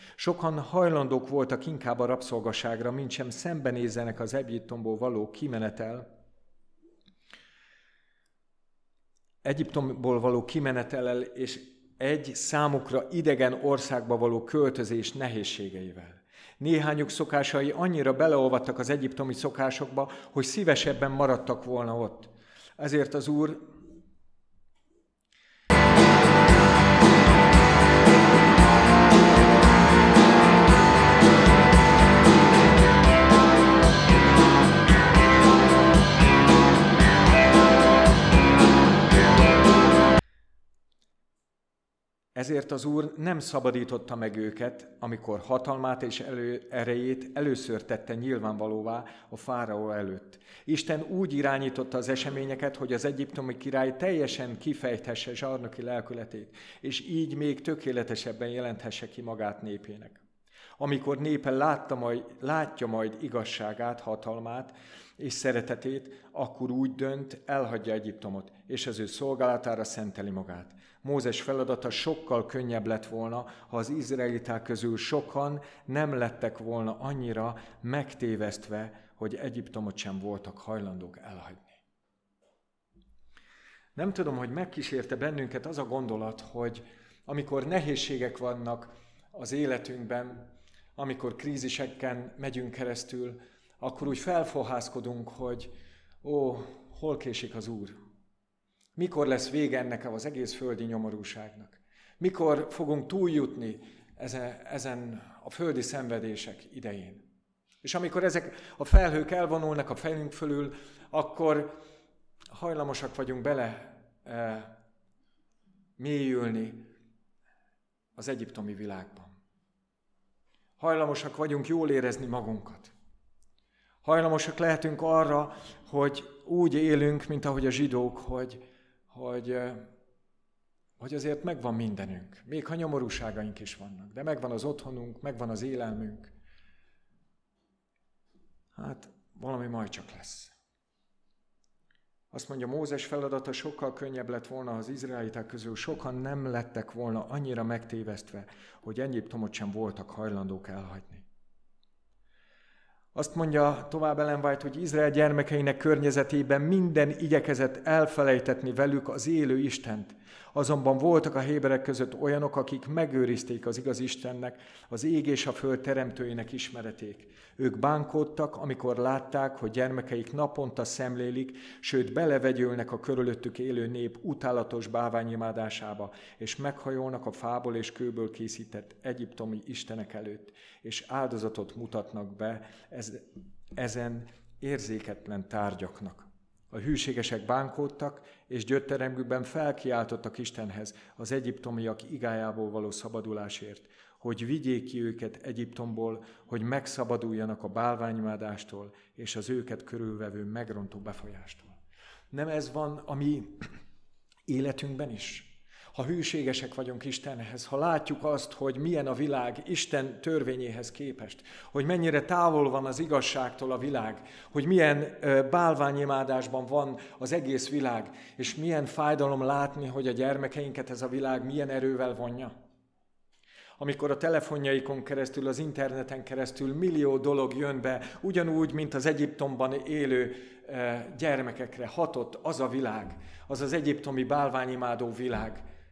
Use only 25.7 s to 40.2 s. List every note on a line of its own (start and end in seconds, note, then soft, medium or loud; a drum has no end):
25.70 25.91 G1 medium
25.70 25.95 G2 medium
25.70 25.95 D3 medium
25.70 25.96 G3 medium
25.70 25.97 B3 medium
25.70 25.99 D4 loud
25.70 shaker medium
25.85 shaker soft
25.96 26.16 G1 loud
25.96 26.21 G2 loud
25.96 26.22 D3 medium
25.96 26.23 G3 loud
25.96 26.24 B3 loud
25.96 26.25 D4 loud
25.96 snare loud
25.96 open hi-hat medium
25.96 shaker loud
26.10 shaker soft
26.22 26.43 G1 medium
26.22 26.46 G2 medium
26.22 26.47 D3 medium
26.22 26.48 G3 medium
26.22 26.49 B3 medium
26.22 26.50 D4 loud
26.22 shaker medium
26.37 shaker soft
26.47 26.69 G1 loud
26.47 26.72 G2 loud
26.47 26.73 D3 medium
26.47 26.74 G3 loud
26.47 26.74 B3 loud
26.47 26.76 D4 loud
26.47 kick loud
26.47 open hi-hat medium
26.47 shaker loud
26.62 shaker soft
26.74 26.96 G1 loud
26.74 26.99 G2 medium
26.74 27.00 D3 medium
26.74 27.00 G3 loud
26.74 27.01 B3 loud
26.74 27.03 D4 loud
26.74 shaker medium
27.00 27.22 G1 loud
27.00 27.26 G2 loud
27.00 27.27 D3 loud
27.00 27.28 G3 medium
27.00 27.28 B3 loud
27.00 27.30 D4 medium
27.00 snare loud
27.00 open hi-hat medium
27.00 shaker loud
27.15 shaker soft
27.27 27.47 G1 medium
27.27 27.53 G2 medium
27.27 27.54 D3 medium
27.27 27.54 G3 medium
27.27 27.55 B3 loud
27.27 27.56 D4 loud
27.27 kick medium
27.27 shaker medium
27.41 shaker soft
27.53 27.74 G1 loud
27.53 27.78 G2 loud
27.53 27.79 D3 medium
27.53 27.79 G3 medium
27.53 27.80 B3 loud
27.53 27.81 D4 loud
27.53 kick loud
27.53 open hi-hat medium
27.53 shaker loud
27.79 28.00 G1 medium
27.79 28.06 G2 medium
27.79 28.06 D3 medium
27.79 28.07 G3 loud
27.79 28.07 B3 medium
27.79 28.09 D4 loud
27.79 shaker medium
27.93 shaker soft
28.05 28.26 G1 medium
28.05 28.32 G2 medium
28.05 28.32 D3 loud
28.05 28.33 G3 medium
28.05 28.33 B3 loud
28.05 snare loud
28.05 open hi-hat medium
28.05 shaker loud
28.09 28.35 D4 loud
28.20 shaker soft
28.32 28.52 A1 medium
28.32 28.57 G2 loud
28.32 28.57 D3 medium
28.32 28.58 G3 medium
28.32 28.58 B3 medium
28.32 28.60 D4 loud
28.32 shaker medium
28.46 shaker soft
28.57 28.78 A#1 medium
28.57 28.81 A#2 medium
28.57 28.82 D3 medium
28.57 28.83 F3 loud
28.57 28.83 A#3 loud
28.57 28.84 D4 loud
28.57 kick loud
28.57 open hi-hat medium
28.57 shaker loud
28.73 shaker soft
28.82 29.05 A#1 medium
28.82 29.08 A#2 medium
28.82 29.09 D3 loud
28.82 29.10 F3 loud
28.82 29.11 A#3 loud
28.82 29.12 D4 loud
28.82 shaker medium
29.10 29.31 A#1 loud
29.10 29.34 A#2 loud
29.10 29.36 D3 medium
29.10 29.36 F3 loud
29.10 29.36 A#3 loud
29.10 29.38 D4 loud
29.10 snare loud
29.10 open hi-hat medium
29.10 shaker loud
29.25 shaker soft
29.35 29.57 A#1 medium
29.35 29.60 A#2 medium
29.35 29.61 D3 medium
29.35 29.62 F3 medium
29.35 29.63 A#3 loud
29.35 29.64 D4 medium
29.35 kick medium
29.35 shaker medium
29.50 shaker soft
29.61 29.83 A#1 loud
29.61 29.87 A#2 medium
29.61 29.88 D3 medium
29.61 29.89 F3 loud
29.61 29.89 A#3 loud
29.61 29.90 D4 loud
29.61 kick loud
29.61 open hi-hat medium
29.61 shaker medium
29.88 30.10 A#1 medium
29.88 30.15 A#2 medium
29.88 30.16 D3 medium
29.88 30.16 F3 medium
29.88 30.17 A#3 loud
29.88 30.19 D4 loud
29.88 shaker medium
30.01 shaker soft
30.14 30.36 A#1 medium
30.14 30.40 A#2 medium
30.14 30.41 D3 medium
30.14 30.42 F3 loud
30.14 30.42 A#3 loud
30.14 snare loud
30.14 open hi-hat medium
30.14 shaker medium
30.19 30.44 D4 loud
30.29 shaker soft
30.41 30.62 A#1 medium
30.41 30.66 A#2 loud
30.41 30.66 D3 medium
30.41 30.67 F3 medium
30.41 30.67 A#3 medium
30.41 30.69 D4 medium
30.41 shaker medium
30.55 shaker soft
30.67 30.88 G1 medium
30.67 30.93 G2 medium
30.67 30.93 D3 loud
30.67 30.94 G3 loud
30.67 30.95 B3 loud
30.67 30.95 D4 loud
30.67 kick loud
30.67 open hi-hat medium
30.67 shaker loud
30.83 shaker soft
30.94 31.14 G1 medium
30.94 31.17 G2 medium
30.94 31.18 D3 medium
30.94 31.19 G3 loud
30.94 31.20 B3 medium
30.94 31.20 D4 loud
30.94 shaker medium
31.08 shaker soft
31.18 31.41 G1 medium
31.18 31.43 G2 medium
31.18 31.45 D3 loud
31.18 31.45 G3 loud
31.18 31.45 B3 medium
31.18 31.47 D4 loud
31.18 snare loud
31.18 open hi-hat medium
31.18 shaker medium
31.35 shaker soft
31.45 31.67 G1 medium
31.45 31.69 G2 medium
31.45 31.70 D3 medium
31.45 31.71 G3 medium
31.45 31.71 B3 loud
31.45 31.72 D4 loud
31.45 kick medium
31.45 shaker medium
31.60 shaker soft
31.70 31.93 G1 medium
31.70 31.97 G2 medium
31.70 31.98 D3 loud
31.70 31.99 G3 loud
31.70 31.99 B3 medium
31.70 32.00 D4 loud
31.70 kick loud
31.70 open hi-hat medium
31.70 shaker loud
31.86 shaker soft
31.99 32.19 G1 medium
31.99 32.22 G2 medium
31.99 32.23 D3 medium
31.99 32.24 G3 loud
31.99 32.24 B3 medium
31.99 32.25 D4 medium
31.99 kick medium
31.99 shaker medium
32.12 shaker soft
32.24 32.46 G1 medium
32.24 32.49 G2 loud
32.24 32.49 D3 medium
32.24 32.50 G3 loud
32.24 32.51 B3 medium
32.24 32.51 D4 loud
32.24 snare loud
32.24 open hi-hat medium
32.24 shaker loud
32.39 shaker soft
32.50 32.72 G1 medium
32.50 32.75 G2 medium
32.50 32.76 D3 medium
32.50 32.76 G3 medium
32.50 32.76 B3 medium
32.50 32.77 D4 medium
32.50 snare medium
32.50 shaker medium
32.65 floor tom medium
32.65 shaker soft
32.77 33.02 G1 medium
32.77 33.03 G2 medium
32.77 kick loud
32.77 crash medium
32.77 shaker loud
33.03 33.79 C2 medium
33.03 33.82 C3 loud
33.03 kick loud
33.03 crash medium
33.03 shaker medium
33.30 snare loud
33.30 crash medium
33.30 shaker medium
33.56 crash medium
33.56 shaker medium
33.83 34.07 G1 medium
33.83 34.04 G2 medium
33.83 kick medium
33.83 crash medium
33.83 shaker loud
34.09 34.58 C#2 medium
34.09 34.61 C#3 loud
34.09 kick loud
34.09 crash medium
34.09 shaker medium
34.25 snare soft
34.36 snare loud
34.36 crash medium
34.36 shaker loud
34.61 34.87 G1 medium
34.61 34.83 G2 medium
34.61 crash soft
34.61 shaker medium
34.88 35.13 G1 medium
34.88 35.14 G2 loud
34.88 kick loud
34.88 crash medium
34.88 shaker loud
35.13 35.90 C2 medium
35.13 35.92 C3 loud
35.13 kick loud
35.13 crash medium
35.13 shaker medium
35.31 snare soft
35.41 snare loud
35.41 crash medium
35.41 shaker loud
35.68 crash medium
35.68 shaker medium
35.92 36.19 G1 medium
35.92 36.14 G2 medium
35.92 kick medium
35.92 crash medium
35.92 shaker loud
36.20 36.70 C#2 medium
36.20 36.72 C#3 loud
36.20 kick loud
36.20 crash medium
36.20 shaker medium
36.47 snare loud
36.47 crash medium
36.47 shaker loud
36.71 36.97 G1 medium
36.71 36.94 G2 medium
36.71 crash medium
36.71 shaker medium
36.99 37.25 G1 loud
36.99 37.25 G2 loud
36.99 kick loud
36.99 crash medium
36.99 shaker loud
37.26 38.02 C2 medium
37.26 38.05 C3 loud
37.26 kick loud
37.26 crash medium
37.26 shaker medium
37.41 snare soft
37.53 snare loud
37.53 crash medium
37.53 shaker loud
37.80 crash medium
37.80 shaker medium
38.05 38.30 G1 medium
38.05 38.27 G2 medium
38.05 kick loud
38.05 crash medium
38.05 shaker loud
38.32 38.82 C#2 medium
38.32 38.85 C#3 loud
38.32 kick loud
38.32 crash medium
38.32 shaker medium
38.58 snare loud
38.58 crash medium
38.58 shaker loud
38.84 39.10 G1 medium
38.84 39.06 G2 medium
38.84 crash medium
39.11 39.36 G1 medium
39.11 39.38 G2 loud
39.11 kick loud
39.11 crash medium
39.11 shaker loud
39.37 40.14 C2 loud
39.37 40.17 C3 loud
39.37 kick loud
39.37 crash medium
39.37 shaker medium
39.64 snare loud
39.64 crash medium
39.64 shaker loud
39.91 crash medium
39.91 shaker medium